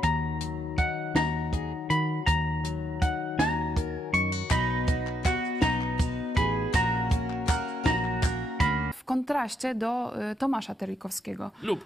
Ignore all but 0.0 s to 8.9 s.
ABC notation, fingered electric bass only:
X:1
M:6/8
L:1/8
Q:3/8=54
K:D#m
V:1 name="Fingered electric bass" clef=bass
D,,3 D,,2 D, | D,,3 D,,2 F,, | B,,,3 B,,,2 =A,,, | A,,,3 A,,,2 =D,, |]